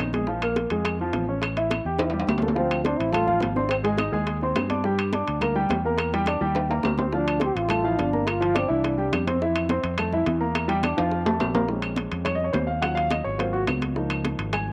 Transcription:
Already playing: A3
0.00 A#1
0.13 G#3 G#4, high bongo, high conga, high timbale
0.27 F3 F4, high bongo, high conga
0.41 A#3 A#4, high conga, high timbale, claves
0.56 high bongo, high conga, high timbale
0.70 F2 G#3 G#4, high conga, high timbale
0.85 high bongo, high conga, high timbale, claves
1.00 F3 F4, high conga
1.13 A1, high bongo, low bongo, high conga, high timbale
1.28 C#4 C#5
1.42 high bongo, high conga, high timbale, claves
1.56 E4 E5, high bongo, high conga, high timbale
1.70 high bongo, high conga, high timbale, claves
1.85 E2 G4 G5, high conga
1.99 E4 E5, high bongo, high conga, high timbale
2.10 G3 G4, high timbale
2.14 high conga
2.20 high timbale
2.27 D2, low bongo, high conga, low timbale, claves
2.38 low timbale
2.42 A3 A#3 A4, low bongo, high conga
2.48 low timbale
2.55 F3 C4 F4 F5, high bongo, high conga
2.71 high conga, high timbale, claves
2.84 C4 D4 C5 C6, high bongo, high conga, high timbale
2.98 A1 E4, high conga, high timbale
3.12 A3 F4 A4 A5, high bongo, high conga, low conga, high timbale, claves
3.27 F3 F4 F5, high conga, low conga
3.40 G#1, high bongo, low bongo, high conga, high timbale, low timbale
3.55 C4 D4 C5 C6, high conga
3.69 C4, high bongo, high conga, high timbale, claves
3.83 G#3 G#4 G#5, high bongo, high conga, high timbale
3.98 D#4 D#5 D#6, high bongo, high conga, high timbale, claves
4.12 D#2 G#3 G#4 G#5, high conga
4.27 high bongo, high conga, high timbale
4.41 C4 C5 C6, high bongo, high conga
4.55 G2, high bongo, low bongo, high conga, high timbale, low timbale, claves
4.70 D4 D5 D6, high bongo, high conga, high timbale
4.84 G3 G4 G5, high bongo, high conga
4.98 high conga, high timbale, claves
5.13 D4 D5 D6, high bongo, high conga, high timbale
5.26 D2, high conga, high timbale
5.41 A#3 A#4 A#5, high bongo, high conga, low conga, high timbale, claves
5.55 G3 G4 G5, high conga
5.69 E2, high bongo, low bongo, high conga, high timbale, low timbale
5.85 A#3 A#4 A#5
5.98 high bongo, high conga, high timbale, claves
6.12 G3 G4 G5, high bongo, high conga, high timbale
6.26 D4 D5 D6, high bongo, high conga, high timbale, claves
6.41 D#2 G3 G4 G5, high conga
6.55 high bongo, high conga, high timbale
6.69 A#3 A#4 A#5, high bongo, high conga, high timbale
6.83 D2, high bongo, low bongo, high conga, low timbale, claves
6.98 C4 C5 C6, high bongo, high conga, low timbale
7.12 F3 D4 F4 F5, high bongo, high conga
7.27 high conga, high timbale, claves
7.40 C4 C5 C6, high bongo, high conga, high timbale
7.44 G4
7.55 A1 F4, high conga, high timbale
7.69 A3 A4 A5, high bongo, high conga, low conga, high timbale, claves
7.83 F3 E4 F4 F5, high conga
7.98 G1 D4, high bongo, low bongo, high conga, high timbale
8.13 A#3 A#4 A#5, high conga
8.27 F4, high bongo, high conga, high timbale, claves
8.40 F3 F4 F5, high bongo, high conga, high timbale
8.54 C4 D4 D5 D6, high bongo, high conga, high timbale, claves
8.68 C2 E3 D4 E4 E5, high conga
8.84 high bongo, high conga, high timbale
8.97 G3 G4 G5, high bongo, high conga
9.12 F2, high bongo, low bongo, high conga, high timbale, claves
9.27 C4 C5 C6, high bongo, high conga, high timbale
9.42 E3 E4 E5, high bongo
9.55 high conga, high timbale, claves
9.69 C4 C5 C6, high bongo, high conga, high timbale
9.84 F2, high conga, high timbale
9.98 A3 A4 A5, high bongo, high conga, low conga, high timbale, claves
10.12 E3 E4 E5, high conga, low conga
10.26 E2, high bongo, low bongo, high conga, high timbale
10.41 A#3 A#4 A#5
10.55 high bongo, high conga, high timbale, claves
10.68 G3 G4 G5, high bongo, high conga, high timbale
10.83 D4 D5 D6, high bongo, high conga, high timbale, claves
10.97 F2 F3 F4 F5, high conga, high timbale
11.12 high bongo, high conga
11.25 A3 A4 A5, high bongo, high conga, low timbale
11.40 A#1, low bongo, high conga, low timbale, claves
11.54 A#3 A#4 A#5, low bongo, high conga, low timbale
11.69 G#3 C4 C#4, high bongo, high conga
11.82 high conga, high timbale, claves
11.96 high bongo, high conga, high timbale
12.11 F2, high conga, high timbale
12.25 C#5, high bongo, high conga, low conga, high timbale, claves
12.35 D#5
12.40 high conga
12.44 C#5
12.53 D#2 C5, high bongo, low bongo, high conga, high timbale, low timbale
12.67 F5
12.81 F#3 C#4 F4 F#5, high bongo, high conga, high timbale, claves
12.95 F5, high bongo, high conga, high timbale
13.11 D#5, high bongo, high conga, high timbale, claves
13.25 G#1 C#5, high conga
13.38 F#3 A#3 C4 F4 C5, high bongo, high conga, high timbale
13.53 F#4, high bongo, high conga
13.67 C#2, high bongo, low bongo, high conga, high timbale, claves
13.82 high bongo, high conga, high timbale
13.95 F3 A#3 D#4, high bongo, high conga
14.10 high conga, high timbale, claves
14.25 high bongo, high conga, high timbale
14.38 G#1, high conga, high timbale
14.53 G#5, high bongo, high conga, low conga, high timbale, claves
14.68 high conga

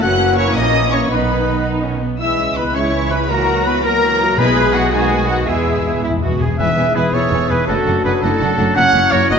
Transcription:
0.01 F#1 E3 A#3 C#4 E4 F#4 F#5 F#6
0.38 C#4 C#5 C#6
0.55 A#1 D#5 D#6
0.92 C#4 C#5 C#6
1.10 B1 D#3 B3 D#4 B4 B5
1.65 D#4
1.83 C#4
2.01 B3
2.20 C#2 E3 G#3 E4 E5 E6
2.38 G#3 C#4
2.56 E3 B3 E4 B4 B5
2.74 E3 G#3 C#4 E4 C#5 C#6
2.96 E3 E4
3.10 G#3 B3 C#4 B4 B5
3.28 E3 F#3 A#3 E4 F#4 A#4 A#5
3.49 F#3 F#4
3.65 E3 B3 E4 B4 B5
3.83 E3 F#3 A#3 F#4 A#4 A#5
4.02 E3 E4
4.21 F#3 F#4
4.38 B1 B2 E3 G#3 B3 E4 G#4 B4 B5
4.56 G#3 G#4
4.73 F#3 B3 E4 F#4 F#5
4.91 D#3 G#3 B3 D#4 F#4 G#4 G#5
5.10 A3 F#4
5.29 F#3 B3 D#4 F#4 F#5
5.47 E2 E3 G#3 B3 E4 G#4 E5
5.56 E2
5.64 E2 G#3 E4
5.71 E2
5.78 E2
5.85 E2 E3 B3
5.94 E2
6.02 E2 G#3 E4
6.10 E2
6.17 E2
6.22 E2 E3 B3 F#4
6.33 E2
6.40 E2 G#3 E4 G#4
6.48 E2
6.57 E1 E2 G#2 E3 B3 E4 G#4 B4 E5 G#5
6.77 E1 E2 B3 E4 G#5
6.95 E1 E2 B3 E4 G#4 B4 G#5
7.13 E1 E2 B3 E4 A4 C#5 G#5
7.31 E1 E2 B3 E4 G#5
7.49 E1 E2 B3 E4 G#4 B4 G#5
7.67 F#1 F#2 F#3 A3 D4 F#4 A4 F#5
7.86 F#1 F#2 A3 D4 F#5
8.04 F#1 F#2 A3 D4 G#4 B4 F#5
8.21 F#1 F#2 A3 D4 E4 F#4 A4 F#5
8.41 F#1 F#2 A3 D4 F#5
8.58 F#1 F#2 A3 D4 F#5
8.75 F#1 F#2 A#2 A#3 C#4 E4 C#5 F#5
8.94 F#1 F#2 A#3 E4 F#5
9.11 F#1 F#2 A#3 E4 A#4 C#5 F#5
9.28 F#1 F#2 A#3 E4 B4 D#5 F#5
9.33 F#4

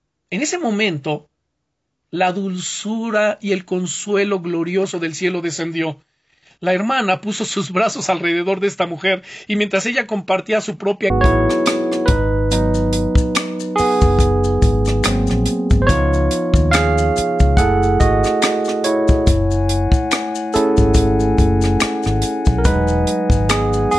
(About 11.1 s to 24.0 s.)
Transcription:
Already playing: G#1 F#3 G#3 B3 D#4 F#4 G#4 B4
11.21 A1 C#5, kick
11.25 E4, closed hi-hat
11.50 cross-stick
11.66 cross-stick, closed hi-hat
11.92 cross-stick
12.06 G#1 B4, kick, closed hi-hat
12.10 D#4
12.51 F#3 B3 D#4, closed hi-hat, maracas
12.74 maracas
12.93 closed hi-hat
13.15 muted fingered electric bass stroke, kick, maracas
13.35 finger snap, cross-stick, closed hi-hat, maracas
13.60 maracas
13.76 B3 G#4, muted fingered electric bass stroke, open hi-hat, maracas
14.01 F#1, kick, maracas
14.19 kick, closed hi-hat, maracas
14.44 maracas
14.62 G#1, kick, closed hi-hat, maracas
14.85 cross-stick, maracas
15.04 G#1 F#3 A#3 C4, finger snap, cross-stick, closed hi-hat, maracas
15.27 A#1, cross-stick, maracas
15.46 closed hi-hat, maracas
15.70 G#1, kick, maracas
15.82 C5
15.87 C#2 F3 B3 D#4 F4 C#5, kick, closed hi-hat, maracas
16.13 maracas
16.31 closed hi-hat, maracas
16.54 D#2, kick, maracas
16.71 G#4 F5, finger snap, cross-stick, closed hi-hat, maracas
16.98 maracas
17.16 muted fingered electric bass stroke, closed hi-hat, maracas
17.39 C#2, kick, maracas
17.57 F#1 A3 E4 G#4 A4 F#5, kick, closed hi-hat, maracas
17.83 maracas
18.00 G#1 F#4 D#5, kick, closed hi-hat, maracas
18.24 cross-stick, maracas
18.42 finger snap, cross-stick, closed hi-hat, maracas
18.65 cross-stick, maracas
18.84 E4 C#5, closed hi-hat
19.08 kick, maracas
19.27 F#1 A3 F#5 G#5, kick, closed hi-hat, maracas
19.51 maracas
19.69 closed hi-hat
19.92 muted fingered electric bass stroke, kick, maracas
20.11 finger snap, cross-stick, closed hi-hat, maracas
20.35 maracas
20.53 A3 C#4 E4 G#4 A4, muted fingered electric bass stroke, closed hi-hat, maracas
20.77 G#1, kick, maracas
20.94 kick, closed hi-hat, maracas
21.20 maracas
21.38 F#1, kick, closed hi-hat, maracas
21.62 cross-stick, maracas
21.80 finger snap, muted fingered electric bass stroke, cross-stick, closed hi-hat, maracas
22.03 G#1, cross-stick, maracas
22.22 closed hi-hat, maracas
22.45 B1, kick, maracas
22.58 A#4
22.65 E1 F#3 G#3 D#4 B4 D#5, kick, closed hi-hat, maracas
22.88 maracas
23.07 closed hi-hat
23.30 G#1, kick, maracas
23.49 B3 G#4, finger snap, cross-stick, closed hi-hat, maracas
23.73 maracas
23.91 B3 G#4, muted fingered electric bass stroke, open hi-hat, maracas

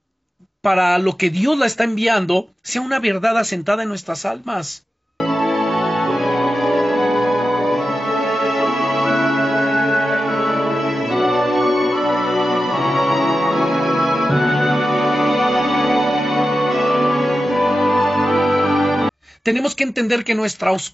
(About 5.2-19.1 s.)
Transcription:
Already playing: A1 A2 E3 C#4
5.27 E3 C#4 E4 A4 C#5 A5 C#6
5.69 F#4
6.10 B1 B2 G#3 D4 G#4 B4 D5 G#5 B5
6.32 F#5
6.52 D5
6.74 E5
6.94 G#3 F#5
7.17 G#5
7.37 F#5
7.58 D5
7.77 C#2 C#3 A3 C#4 A4 C#5 E5 E6
8.21 C#4
8.62 B3 E4 G#4 C#5 C#6
9.05 A3 F#6
9.46 C#4 E5
9.88 C#4
10.09 D5
10.27 G#3 E4 A4 C#5 E6
10.48 D5
10.69 E5
11.09 B1 B2 F#3 D4 F#4 B4 D5 F#5 D6
11.33 A5
11.54 C#6
11.92 F#3 D4 F#4 B4 D5 B5 E6
12.34 D6
12.72 C#2 C#3 E3 C#4 E4 C#5 E5 A#5 C#6
13.14 G#3
13.51 A#3 E4 F#4 E5 G#5 E6
13.91 E4
14.28 D2 D3 F#3 B3 D4 F#4 B4 D5 F#5 F#6
14.71 B3 D6
15.13 D4
15.53 C#4
15.91 B3 D4 F#4 D5 B5
16.31 A4 C#6
16.70 C#4 G#4 B4 E5 D6
16.89 D5
17.08 C#5
17.47 G1 G2 D3 B3 D4 G4 B4 D5 B5
17.51 D4
17.87 A5
18.25 D3 D4 E4 G4 B4 G5 E6
18.64 D4 D6
19.01 A1 A2 E3 A3 C#4 E4 A4 C#5 F#5 B5

